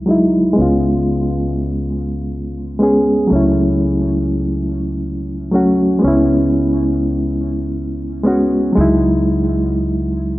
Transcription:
Already playing: C#2
0.06 F#3 G#3 D#4
0.11 E4
0.53 G#3 B3
0.58 C#2 C#4 F4
2.79 G#3 B3 C#4 G#4
3.27 F#3 A3
3.31 C#2 C#4
3.36 E4
5.51 F#3 A3 C#4
5.55 F#4
5.99 G#3 B3
6.04 C#2 C#4 E4
8.23 G#3 B3 C#4
8.28 F#4
8.73 F#3 G#3
8.77 C#2 D#4 E4

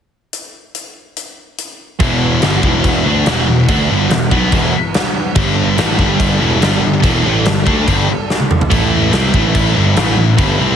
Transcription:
0.33 closed hi-hat
0.75 closed hi-hat
1.17 closed hi-hat
1.58 closed hi-hat
1.99 E1 E2 B2 E3 B3 F#4, kick, crash
2.42 G1 G2 D3 G3, snare, crash
2.63 E1 E2 B2 E3, kick
2.84 kick, crash
3.06 D2 D3 A3 D4
3.26 E1 E2 B2 E3, snare, crash
3.48 E1 E2 B2
3.68 D2 D3 A3 D4, kick, crash
3.89 G1 G2 D3 G3
4.10 E1 E2 B2, snare, crash
4.31 B1 B2 F#3 B3, kick
4.52 E1 E2 B2 E3, kick, crash
4.94 snare, crash
5.35 G1 G2 D3 G3 D4 A4, kick, crash
5.77 A1 A2 E3 A3, snare, crash
5.98 G1 G2 D3 G3, kick
6.20 kick, crash
6.40 E1 E2 B2 E3
6.60 G1 G2 D3 G3, snare, crash
6.81 G1 G2 D3
7.02 E1 E2 B2 E3, kick, crash
7.23 A1 A2 E3 A3
7.45 G1 G2 D3, snare, crash
7.66 D2 D3 A3 D4, kick
7.87 G1 G2 D3 G3, kick, crash
8.30 snare
8.40 high tom
8.51 mid tom
8.61 floor tom
8.71 A1 A2 E3 A3 E4 B4, kick, crash
9.12 C2 C3 G3 C4, snare, crash
9.34 A1 A2 E3 A3, kick
9.55 kick, crash
9.75 G1 G2 D3 G3
9.96 A1 A2 E3 A3, snare, crash
10.17 A1 A2 E3
10.38 G1 G2 D3 G3, kick, crash
10.59 C2 C3 G3 C4

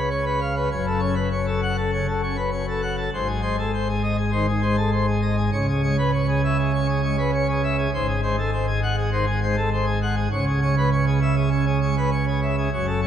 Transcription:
Already playing: C#2 C#3
0.10 C#5
0.26 B4
0.41 F5
0.56 B4
0.71 F#1 F#2 C#5
0.87 A4
0.99 C#4 C#5
1.15 B4
1.32 C#5
1.47 A4
1.62 F#5
1.77 A4
1.93 C#3 C#5
2.08 A4
2.23 C#4 C#5
2.37 B4
2.52 C#5
2.68 A4
2.82 F#5
2.97 A4
3.13 G#1 G#2 C5
3.27 G#4
3.42 G#3 C5
3.59 A4
3.74 C5
3.89 G#4
4.03 D#5
4.17 G#4
4.32 D#3 C5
4.49 G#4
4.62 G#3 C5
4.77 A4
4.92 C5
5.07 G#4
5.22 D#5
5.37 G#4
5.52 C#2 C#3 C#5
5.68 G#4
5.83 G#3 C#5
5.99 B4
6.13 C#5
6.28 G#4
6.44 E5
6.59 G#4
6.74 C#4 C#5
6.88 G#4
7.03 G#3 C#5
7.19 B4
7.34 C#5
7.49 G#4
7.64 E5
7.78 G#4
7.94 G#1 G#2 C5
8.08 G#4
8.23 G#3 C5
8.39 A4
8.53 C5
8.67 G#4
8.83 F#5
8.97 G#4
9.12 D#3 C5
9.27 G#4
9.43 G#3 C5
9.57 A4
9.73 C5
9.86 G#4
10.02 F#5
10.16 G#4
10.32 C#2 C#3 C#5
10.48 G#4
10.62 G#3 C#5
10.78 B4
10.92 C#5
11.07 G#4
11.22 E5
11.36 G#4
11.51 C#4 C#5
11.66 G#4
11.82 G#3 C#5
11.97 B4
12.12 C#5
12.27 G#4
12.42 E5
12.58 G#4
12.73 F#1 F#2 C#5
12.87 A4
13.02 A3 C#5

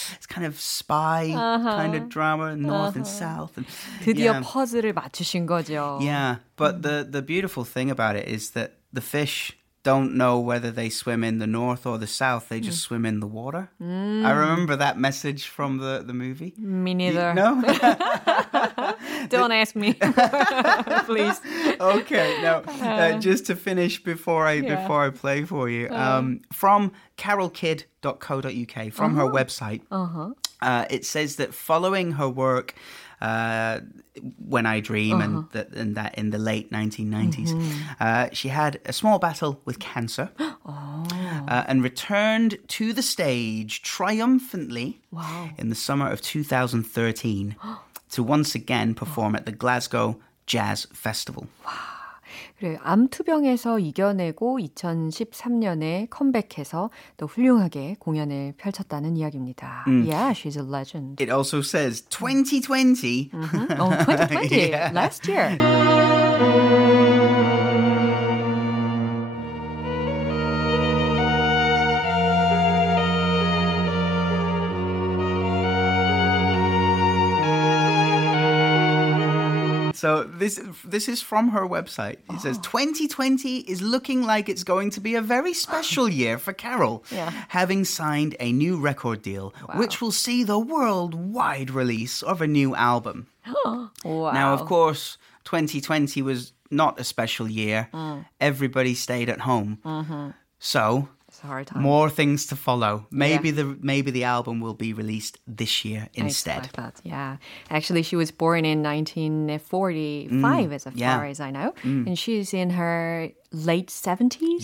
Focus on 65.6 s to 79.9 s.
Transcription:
Already playing: B2 D#4 D#5
65.90 F5
66.39 A#2 B3 B4 F#5
67.41 A#3 A#4
68.40 D5
69.36 D#2 A#4
69.84 B4
70.07 C#5
70.29 A#4 D#5
70.73 B4
71.16 A#4 F#5
72.06 F2 A#4 F5
72.51 G#4
72.96 A#4 D#5
73.41 G#4
73.85 A#4 D5
74.30 G#4
74.75 F#2 F#4 A#4
75.19 D#5
75.43 F5
75.63 A#4 F#5
76.09 G#4
76.53 F#4 A#5
77.42 D#3 A#4 G#5
77.88 G#4
78.31 A#4 F#5
78.75 F#4
79.18 G#4 D#5
79.62 F#4

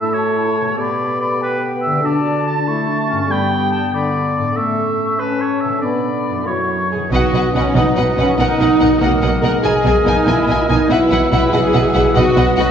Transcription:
Already playing: A2 A3 E4 C#5 E5 A5
0.14 F#4 C#5
0.36 E4
0.57 B2 A4
0.65 A3
0.70 G4
0.74 B3 G4 A4 D5
0.81 B5
1.21 D5
1.41 B4 G5
1.82 E5
1.86 D3
1.91 A3
1.95 F#4
2.00 D4 A4
2.04 F#4 D5 A5
2.47 A5
2.68 A3 E4 C#6
2.88 D4
3.08 G2 C#4
3.17 B3
3.21 D4
3.26 G3 B3 A4
3.31 G5 B5
3.52 G5
3.72 A5
3.93 D3 D5 B5
4.38 A2
4.43 A3
4.47 C#4
4.52 A4
4.56 A3 E5 C#6
5.18 C#4 B4 A5
5.41 C#5
5.61 B2 E5
5.70 A3
5.74 D4
5.79 B3 D4 A4 D5 B5
6.30 F#2
6.34 F#3
6.38 E4
6.43 F#3 E4 A#4 C#5 C#6
6.92 B2 G#4
6.99 F#3
7.03 D#4
7.08 B2 F#3 D#4 B4
7.12 B1 F#4 B4 D#5 F#5
7.32 B1 B2 B4 D#5 F#5
7.54 B1 B2 C#4 B4 D#5 F#5
7.74 B1 B2 F#3 D#4 B4 D#5 F#5
7.96 B1 B2 B4 D#5 F#5
8.09 D#4
8.17 B1 B2 C#4 B4 D#5 F#5
8.22 B2
8.26 F#3
8.31 D#4
8.35 B1 B2 F#3 D#4 A#4 D#5
8.39 D#4 A#4 F#5
8.59 B1 B2 A#4 D#5 F#5
8.80 B1 B2 A#4 D#5 F#5
9.00 B1 B2 F#3 A#3 D#4 A#4 D#5 F#5
9.22 B1 B2 A#4 D#5 F#5
9.33 G#3
9.42 B1 B2 A#4 D#5 F#5
9.47 B2
9.51 A#3
9.56 D#4
9.61 B2 G#4 A#4 D#5 G#5
9.65 B1 A#3 D#5
9.84 B1 B2 A#4 D#5 G#5
10.04 B1 B2 D#4 A#4 D#5 G#5
10.26 B1 B2 E4 A#4 D#5 G#5
10.47 B1 B2 A#4 D#5 G#5
10.60 E4
10.69 B1 B2 D#4 A#4 D#5 G#5
10.77 B3
10.82 E4
10.86 B1 B2 F#3 E4 F#4 F#5
10.90 E4 B4 E5 F#5
11.10 B1 B2 B4 E5 F#5
11.31 B1 B2 E4 B4 E5 F#5
11.52 B1 B2 F#3 E4 G#4 B4 E5 F#5
11.74 B1 B2 B4 E5 F#5
11.94 B1 B2 B4 E5 F#5
12.02 B3
12.07 D#4
12.11 B1 F#4 B4 D#5 F#5
12.16 B2 F#3 D#4 F#4 B4 D#5
12.36 B1 B2 B4 D#5 F#5
12.56 B1 B2 F#4 B4 D#5 F#5

